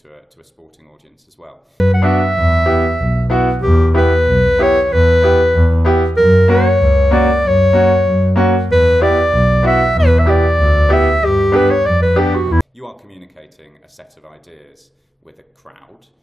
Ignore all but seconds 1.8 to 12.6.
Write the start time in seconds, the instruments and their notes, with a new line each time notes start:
Already playing: double bass F#2, clarinet B4
1.94 clarinet F#5
2.02 upright piano B3 D4 F#4, clarinet E5
2.36 double bass E2
2.66 upright piano B3 E4 G4
3.00 double bass B1
3.30 upright piano B3 E4 F#4
3.62 double bass E2, clarinet G4
3.94 upright piano B3 E4 G4, clarinet B4
4.27 double bass B1
4.58 upright piano B3 E4 G4, clarinet C#5
4.82 clarinet C#5
4.91 double bass E2, clarinet B4
5.22 upright piano B3 E4 G4
5.55 double bass E2
5.85 upright piano B3 E4 G4
6.16 double bass F#2, clarinet A#4
6.48 upright piano A#3 C#4 F#4, clarinet C#5
6.80 double bass C#2
7.11 upright piano A#3 C#4 F#4, clarinet D5
7.43 double bass F#2, clarinet C#5
7.73 upright piano A#3 C#4 F#4
8.06 double bass F#2
8.36 upright piano A#3 C#4 F#4
8.69 double bass E2, clarinet B4
9.00 upright piano B3 E4 G4, clarinet D5
9.32 double bass B1
9.63 upright piano B3 E4 F#4, clarinet E5
9.95 double bass E2, clarinet B4
10.19 clarinet E5
10.26 upright piano B3 E4 G4
10.30 clarinet D5
10.59 double bass D2
10.89 upright piano B3 E4 G4
10.93 clarinet E5
11.22 double bass G2, clarinet G4
11.52 upright piano B3 D4 G4, clarinet B4
11.71 clarinet C#5
11.85 double bass F2, clarinet D5
12.02 clarinet B4
12.16 upright piano B3 D4 G4, clarinet G4
12.35 clarinet F#4
12.48 double bass E2
12.52 clarinet E4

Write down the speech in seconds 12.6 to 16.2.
You are communicating a set of ideas with a crowd.